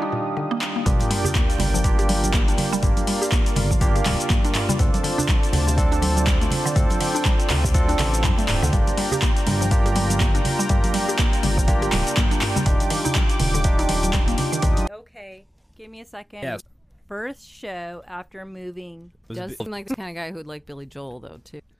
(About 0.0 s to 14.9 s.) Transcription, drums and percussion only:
0.61 clap
0.86 kick, closed hi-hat, mid tom, cabasa
1.00 closed hi-hat, muted conga, high conga, cabasa
1.11 open hi-hat
1.24 low conga, cabasa
1.35 kick, clap, closed hi-hat, cabasa
1.50 closed hi-hat, cabasa
1.58 open hi-hat, low conga
1.74 muted conga, cabasa
1.84 kick, closed hi-hat, high conga, cabasa
1.99 closed hi-hat, cabasa
2.09 open hi-hat, muted conga, high conga
2.24 closed hi-hat, high conga, cabasa
2.34 kick, clap, closed hi-hat, cabasa
2.48 closed hi-hat, cabasa
2.58 open hi-hat, muted conga, high conga, low conga
2.73 cabasa
2.83 kick, closed hi-hat, mid tom, cabasa
2.97 closed hi-hat, muted conga, high conga, cabasa
3.07 open hi-hat
3.22 cabasa
3.32 kick, clap, closed hi-hat, muted conga, cabasa
3.46 closed hi-hat, cabasa
3.56 open hi-hat, low conga
3.71 kick, muted conga, cabasa
3.80 kick, closed hi-hat, high conga, cabasa
3.96 closed hi-hat, cabasa
4.06 clap, open hi-hat, muted conga, low conga
4.20 closed hi-hat, cabasa
4.30 kick, clap, closed hi-hat, mid tom, high conga, cabasa
4.45 closed hi-hat, cabasa
4.55 clap, mid tom, open hi-hat, muted conga
4.69 low conga, cabasa
4.79 kick, closed hi-hat, mid tom, cabasa
4.94 closed hi-hat, muted conga, high conga, cabasa
5.04 open hi-hat
5.18 low conga, cabasa
5.29 kick, clap, closed hi-hat, muted conga, cabasa
5.43 closed hi-hat, cabasa
5.53 open hi-hat, low conga
5.68 muted conga, cabasa
5.77 kick, closed hi-hat, high conga, cabasa
5.92 closed hi-hat, cabasa
6.02 open hi-hat, muted conga, high conga
6.17 closed hi-hat, high conga, cabasa
6.27 kick, clap, closed hi-hat, cabasa
6.41 closed hi-hat, cabasa
6.51 open hi-hat, muted conga, high conga, low conga
6.67 cabasa
6.76 kick, closed hi-hat, mid tom, cabasa
6.90 closed hi-hat, muted conga, high conga, cabasa
7.01 open hi-hat
7.16 cabasa
7.24 kick, clap, closed hi-hat, muted conga, cabasa
7.40 closed hi-hat, cabasa
7.50 clap, open hi-hat, low conga
7.64 kick, muted conga, cabasa
7.74 kick, closed hi-hat, high conga, cabasa
7.89 closed hi-hat, cabasa
7.99 clap, open hi-hat, muted conga, low conga
8.14 closed hi-hat, cabasa
8.24 kick, clap, closed hi-hat, mid tom, high conga, cabasa
8.39 closed hi-hat, cabasa
8.48 clap, mid tom, open hi-hat, muted conga
8.64 low conga, cabasa
8.73 kick, closed hi-hat, mid tom, cabasa
8.87 closed hi-hat, muted conga, high conga, cabasa
8.97 open hi-hat
9.11 low conga, cabasa
9.22 kick, clap, closed hi-hat, muted conga, cabasa
9.37 closed hi-hat, cabasa
9.47 open hi-hat, low conga
9.61 muted conga, cabasa
9.71 kick, closed hi-hat, high conga, cabasa
9.86 closed hi-hat, cabasa
9.95 open hi-hat, muted conga, high conga
10.10 closed hi-hat, high conga, cabasa
10.20 kick, clap, closed hi-hat, cabasa
10.35 closed hi-hat, cabasa
10.44 open hi-hat, muted conga, high conga, low conga
10.60 cabasa
10.69 kick, closed hi-hat, mid tom, cabasa
10.84 closed hi-hat, muted conga, high conga, cabasa
10.94 open hi-hat
11.09 cabasa
11.19 kick, clap, closed hi-hat, muted conga, cabasa
11.33 closed hi-hat, cabasa
11.43 open hi-hat, low conga
11.58 kick, muted conga, cabasa
11.68 kick, closed hi-hat, high conga, cabasa
11.82 closed hi-hat, cabasa
11.92 clap, open hi-hat, muted conga, low conga
12.07 closed hi-hat, cabasa
12.17 kick, clap, closed hi-hat, mid tom, high conga, cabasa
12.31 closed hi-hat, cabasa
12.41 clap, mid tom, open hi-hat, muted conga
12.56 low conga, cabasa
12.66 kick, closed hi-hat, mid tom, cabasa
12.80 closed hi-hat, muted conga, high conga, cabasa
12.90 open hi-hat
13.05 low conga, cabasa
13.15 kick, clap, closed hi-hat, muted conga, cabasa
13.29 closed hi-hat, cabasa
13.39 open hi-hat, low conga
13.54 muted conga, cabasa
13.64 kick, closed hi-hat, high conga, cabasa
13.79 closed hi-hat, cabasa
13.89 open hi-hat, muted conga, high conga
14.03 closed hi-hat, high conga, cabasa
14.13 kick, clap, closed hi-hat, cabasa
14.28 closed hi-hat, cabasa
14.38 open hi-hat, muted conga, high conga, low conga
14.53 cabasa
14.62 kick, closed hi-hat, mid tom, cabasa
14.77 closed hi-hat, muted conga, high conga, cabasa

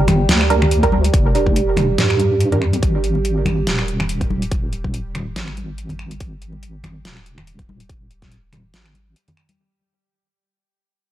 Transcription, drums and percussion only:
0.08 finger snap, closed hi-hat, high conga, low conga
0.29 snare, closed hi-hat
0.41 finger snap
0.50 closed hi-hat
0.62 finger snap, low conga
0.71 closed hi-hat
0.83 kick, closed hi-hat
0.92 high conga
1.04 closed hi-hat
1.14 kick, closed hi-hat
1.35 closed hi-hat
1.46 kick, high conga
1.56 closed hi-hat
1.77 finger snap, closed hi-hat, high conga, low conga
1.98 snare, closed hi-hat
2.10 finger snap
2.20 closed hi-hat, high conga
2.41 closed hi-hat
2.52 closed hi-hat, low conga
2.62 finger snap
2.73 closed hi-hat, high conga
2.83 kick, closed hi-hat
3.04 closed hi-hat
3.15 high conga
3.25 closed hi-hat
3.46 finger snap, closed hi-hat, high conga, low conga
3.67 snare, closed hi-hat
3.79 finger snap
3.88 closed hi-hat
4.00 finger snap, low conga
4.09 closed hi-hat
4.21 kick, closed hi-hat
4.30 high conga
4.42 closed hi-hat
4.52 kick, closed hi-hat
4.73 closed hi-hat
4.84 kick, high conga
4.94 closed hi-hat
5.15 finger snap, closed hi-hat, high conga, low conga
5.36 snare, closed hi-hat
5.48 finger snap
5.57 closed hi-hat, high conga
5.78 closed hi-hat
5.89 closed hi-hat, low conga
5.99 finger snap
6.11 closed hi-hat, high conga
6.20 kick, closed hi-hat
6.42 closed hi-hat
6.53 high conga
6.63 closed hi-hat
6.84 finger snap, closed hi-hat, high conga, low conga
7.05 snare, closed hi-hat
7.17 finger snap
7.26 closed hi-hat
7.38 finger snap, low conga
7.47 closed hi-hat
7.59 kick, closed hi-hat
7.69 high conga
7.80 closed hi-hat
7.89 kick, closed hi-hat
8.11 closed hi-hat
8.22 kick, snare, closed hi-hat, high conga
8.32 closed hi-hat
8.52 finger snap, closed hi-hat, high conga, low conga
8.74 snare, closed hi-hat
8.86 finger snap
8.94 closed hi-hat, high conga
9.16 closed hi-hat
9.28 closed hi-hat, low conga
9.37 finger snap
9.49 closed hi-hat, high conga

